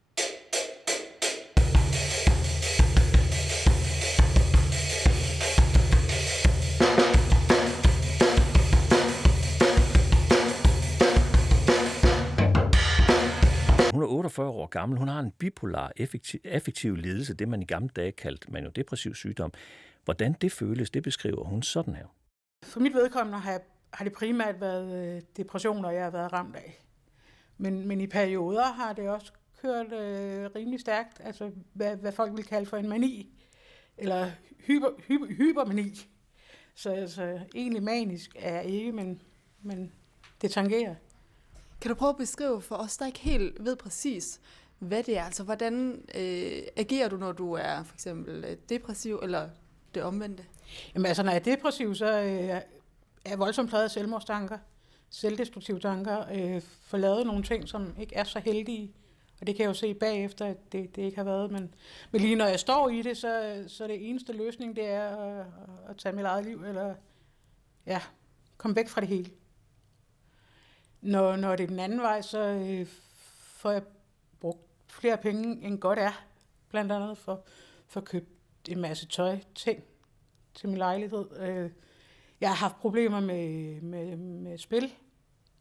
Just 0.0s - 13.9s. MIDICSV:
0, 0, Header, 1, 2, 480
1, 0, Start_track
1, 0, Tempo, 348432
1, 255, Time_signature, 4, 2, 24, 8
1, 19157, End_track
2, 0, Start_track
2, 0, Title_t, "Drums"
2, 240, Note_on_c, 9, 42, 46
2, 377, Note_off_c, 9, 42, 0
2, 726, Note_on_c, 9, 42, 50
2, 864, Note_off_c, 9, 42, 0
2, 1202, Note_on_c, 9, 42, 53
2, 1340, Note_off_c, 9, 42, 0
2, 1678, Note_on_c, 9, 42, 52
2, 1816, Note_off_c, 9, 42, 0
2, 2162, Note_on_c, 9, 36, 86
2, 2163, Note_on_c, 9, 46, 60
2, 2300, Note_off_c, 9, 36, 0
2, 2301, Note_off_c, 9, 46, 0
2, 2407, Note_on_c, 9, 36, 74
2, 2422, Note_on_c, 9, 46, 51
2, 2545, Note_off_c, 9, 36, 0
2, 2560, Note_off_c, 9, 46, 0
2, 2652, Note_on_c, 9, 46, 64
2, 2790, Note_off_c, 9, 46, 0
2, 2896, Note_on_c, 9, 46, 50
2, 3033, Note_off_c, 9, 46, 0
2, 3123, Note_on_c, 9, 46, 69
2, 3127, Note_on_c, 9, 36, 106
2, 3261, Note_off_c, 9, 46, 0
2, 3264, Note_off_c, 9, 36, 0
2, 3363, Note_on_c, 9, 46, 50
2, 3501, Note_off_c, 9, 46, 0
2, 3612, Note_on_c, 9, 46, 68
2, 3750, Note_off_c, 9, 46, 0
2, 3847, Note_on_c, 9, 36, 80
2, 3848, Note_on_c, 9, 46, 56
2, 3985, Note_off_c, 9, 36, 0
2, 3986, Note_off_c, 9, 46, 0
2, 4087, Note_on_c, 9, 36, 89
2, 4088, Note_on_c, 9, 46, 59
2, 4225, Note_off_c, 9, 36, 0
2, 4226, Note_off_c, 9, 46, 0
2, 4327, Note_on_c, 9, 36, 85
2, 4333, Note_on_c, 9, 46, 46
2, 4465, Note_off_c, 9, 36, 0
2, 4471, Note_off_c, 9, 46, 0
2, 4568, Note_on_c, 9, 46, 67
2, 4706, Note_off_c, 9, 46, 0
2, 4810, Note_on_c, 9, 46, 55
2, 4948, Note_off_c, 9, 46, 0
2, 5050, Note_on_c, 9, 36, 98
2, 5054, Note_on_c, 9, 46, 64
2, 5188, Note_off_c, 9, 36, 0
2, 5191, Note_off_c, 9, 46, 0
2, 5296, Note_on_c, 9, 46, 47
2, 5434, Note_off_c, 9, 46, 0
2, 5527, Note_on_c, 9, 46, 62
2, 5665, Note_off_c, 9, 46, 0
2, 5766, Note_on_c, 9, 46, 48
2, 5769, Note_on_c, 9, 36, 76
2, 5904, Note_off_c, 9, 46, 0
2, 5907, Note_off_c, 9, 36, 0
2, 6008, Note_on_c, 9, 46, 57
2, 6009, Note_on_c, 9, 36, 101
2, 6146, Note_off_c, 9, 36, 0
2, 6146, Note_off_c, 9, 46, 0
2, 6253, Note_on_c, 9, 36, 76
2, 6269, Note_on_c, 9, 46, 53
2, 6390, Note_off_c, 9, 36, 0
2, 6407, Note_off_c, 9, 46, 0
2, 6501, Note_on_c, 9, 46, 63
2, 6639, Note_off_c, 9, 46, 0
2, 6738, Note_on_c, 9, 46, 56
2, 6876, Note_off_c, 9, 46, 0
2, 6965, Note_on_c, 9, 46, 70
2, 6967, Note_on_c, 9, 36, 96
2, 7103, Note_off_c, 9, 46, 0
2, 7105, Note_off_c, 9, 36, 0
2, 7211, Note_on_c, 9, 46, 52
2, 7349, Note_off_c, 9, 46, 0
2, 7445, Note_on_c, 9, 46, 73
2, 7583, Note_off_c, 9, 46, 0
2, 7686, Note_on_c, 9, 46, 55
2, 7687, Note_on_c, 9, 36, 80
2, 7824, Note_off_c, 9, 46, 0
2, 7825, Note_off_c, 9, 36, 0
2, 7907, Note_on_c, 9, 46, 65
2, 7924, Note_on_c, 9, 36, 92
2, 8045, Note_off_c, 9, 46, 0
2, 8061, Note_off_c, 9, 36, 0
2, 8146, Note_on_c, 9, 46, 49
2, 8163, Note_on_c, 9, 36, 72
2, 8283, Note_off_c, 9, 46, 0
2, 8301, Note_off_c, 9, 36, 0
2, 8390, Note_on_c, 9, 46, 70
2, 8528, Note_off_c, 9, 46, 0
2, 8632, Note_on_c, 9, 46, 53
2, 8770, Note_off_c, 9, 46, 0
2, 8871, Note_on_c, 9, 46, 63
2, 8883, Note_on_c, 9, 36, 105
2, 9009, Note_off_c, 9, 46, 0
2, 9021, Note_off_c, 9, 36, 0
2, 9116, Note_on_c, 9, 46, 47
2, 9254, Note_off_c, 9, 46, 0
2, 9374, Note_on_c, 9, 38, 59
2, 9512, Note_off_c, 9, 38, 0
2, 9614, Note_on_c, 9, 38, 81
2, 9752, Note_off_c, 9, 38, 0
2, 9828, Note_on_c, 9, 46, 65
2, 9842, Note_on_c, 9, 36, 96
2, 9966, Note_off_c, 9, 46, 0
2, 9980, Note_off_c, 9, 36, 0
2, 10056, Note_on_c, 9, 46, 49
2, 10081, Note_on_c, 9, 36, 79
2, 10193, Note_off_c, 9, 46, 0
2, 10219, Note_off_c, 9, 36, 0
2, 10317, Note_on_c, 9, 46, 57
2, 10332, Note_on_c, 9, 38, 98
2, 10455, Note_off_c, 9, 46, 0
2, 10470, Note_off_c, 9, 38, 0
2, 10556, Note_on_c, 9, 46, 51
2, 10693, Note_off_c, 9, 46, 0
2, 10793, Note_on_c, 9, 46, 77
2, 10809, Note_on_c, 9, 36, 97
2, 10930, Note_off_c, 9, 46, 0
2, 10947, Note_off_c, 9, 36, 0
2, 11053, Note_on_c, 9, 46, 48
2, 11190, Note_off_c, 9, 46, 0
2, 11293, Note_on_c, 9, 46, 67
2, 11308, Note_on_c, 9, 38, 101
2, 11431, Note_off_c, 9, 46, 0
2, 11446, Note_off_c, 9, 38, 0
2, 11525, Note_on_c, 9, 46, 54
2, 11538, Note_on_c, 9, 36, 81
2, 11663, Note_off_c, 9, 46, 0
2, 11675, Note_off_c, 9, 36, 0
2, 11774, Note_on_c, 9, 46, 71
2, 11782, Note_on_c, 9, 36, 104
2, 11912, Note_off_c, 9, 46, 0
2, 11920, Note_off_c, 9, 36, 0
2, 12022, Note_on_c, 9, 46, 50
2, 12023, Note_on_c, 9, 36, 82
2, 12160, Note_off_c, 9, 46, 0
2, 12161, Note_off_c, 9, 36, 0
2, 12265, Note_on_c, 9, 46, 68
2, 12280, Note_on_c, 9, 38, 90
2, 12403, Note_off_c, 9, 46, 0
2, 12418, Note_off_c, 9, 38, 0
2, 12514, Note_on_c, 9, 46, 59
2, 12652, Note_off_c, 9, 46, 0
2, 12746, Note_on_c, 9, 36, 103
2, 12747, Note_on_c, 9, 46, 63
2, 12884, Note_off_c, 9, 36, 0
2, 12885, Note_off_c, 9, 46, 0
2, 12985, Note_on_c, 9, 46, 53
2, 13123, Note_off_c, 9, 46, 0
2, 13222, Note_on_c, 9, 46, 68
2, 13237, Note_on_c, 9, 38, 101
2, 13360, Note_off_c, 9, 46, 0
2, 13375, Note_off_c, 9, 38, 0
2, 13459, Note_on_c, 9, 46, 58
2, 13465, Note_on_c, 9, 36, 83
2, 13597, Note_off_c, 9, 46, 0
2, 13603, Note_off_c, 9, 36, 0
2, 13704, Note_on_c, 9, 46, 58
2, 13707, Note_on_c, 9, 36, 98
2, 13842, Note_off_c, 9, 46, 0
2, 13844, Note_off_c, 9, 36, 0
2, 13947, Note_on_c, 9, 36, 80
2, 13953, Note_on_c, 9, 46, 50
2, 14084, Note_off_c, 9, 36, 0
2, 14090, Note_off_c, 9, 46, 0
2, 14185, Note_on_c, 9, 46, 57
2, 14200, Note_on_c, 9, 38, 98
2, 14322, Note_off_c, 9, 46, 0
2, 14338, Note_off_c, 9, 38, 0
2, 14441, Note_on_c, 9, 46, 51
2, 14579, Note_off_c, 9, 46, 0
2, 14666, Note_on_c, 9, 46, 65
2, 14667, Note_on_c, 9, 36, 105
2, 14804, Note_off_c, 9, 46, 0
2, 14805, Note_off_c, 9, 36, 0
2, 14907, Note_on_c, 9, 46, 49
2, 15044, Note_off_c, 9, 46, 0
2, 15149, Note_on_c, 9, 46, 70
2, 15164, Note_on_c, 9, 38, 104
2, 15287, Note_off_c, 9, 46, 0
2, 15302, Note_off_c, 9, 38, 0
2, 15376, Note_on_c, 9, 46, 54
2, 15382, Note_on_c, 9, 36, 81
2, 15513, Note_off_c, 9, 46, 0
2, 15520, Note_off_c, 9, 36, 0
2, 15622, Note_on_c, 9, 36, 81
2, 15624, Note_on_c, 9, 46, 62
2, 15760, Note_off_c, 9, 36, 0
2, 15762, Note_off_c, 9, 46, 0
2, 15853, Note_on_c, 9, 46, 52
2, 15860, Note_on_c, 9, 36, 74
2, 15991, Note_off_c, 9, 46, 0
2, 15998, Note_off_c, 9, 36, 0
2, 16079, Note_on_c, 9, 46, 70
2, 16094, Note_on_c, 9, 38, 86
2, 16217, Note_off_c, 9, 46, 0
2, 16232, Note_off_c, 9, 38, 0
2, 16335, Note_on_c, 9, 46, 53
2, 16473, Note_off_c, 9, 46, 0
2, 16578, Note_on_c, 9, 36, 90
2, 16589, Note_on_c, 9, 38, 62
2, 16716, Note_off_c, 9, 36, 0
2, 16727, Note_off_c, 9, 38, 0
2, 17059, Note_on_c, 9, 45, 81
2, 17197, Note_off_c, 9, 45, 0
2, 17288, Note_on_c, 9, 43, 79
2, 17426, Note_off_c, 9, 43, 0
2, 17536, Note_on_c, 9, 49, 96
2, 17538, Note_on_c, 9, 36, 88
2, 17673, Note_off_c, 9, 49, 0
2, 17676, Note_off_c, 9, 36, 0
2, 17894, Note_on_c, 9, 36, 83
2, 18014, Note_on_c, 9, 46, 46
2, 18029, Note_on_c, 9, 38, 108
2, 18032, Note_off_c, 9, 36, 0
2, 18152, Note_off_c, 9, 46, 0
2, 18167, Note_off_c, 9, 38, 0
2, 18495, Note_on_c, 9, 36, 109
2, 18498, Note_on_c, 9, 46, 52
2, 18633, Note_off_c, 9, 36, 0
2, 18636, Note_off_c, 9, 46, 0
2, 18858, Note_on_c, 9, 36, 72
2, 18983, Note_on_c, 9, 46, 47
2, 18995, Note_off_c, 9, 36, 0
2, 18998, Note_on_c, 9, 38, 99
2, 19120, Note_off_c, 9, 46, 0
2, 19136, Note_off_c, 9, 38, 0
2, 19157, End_track
0, 0, End_of_file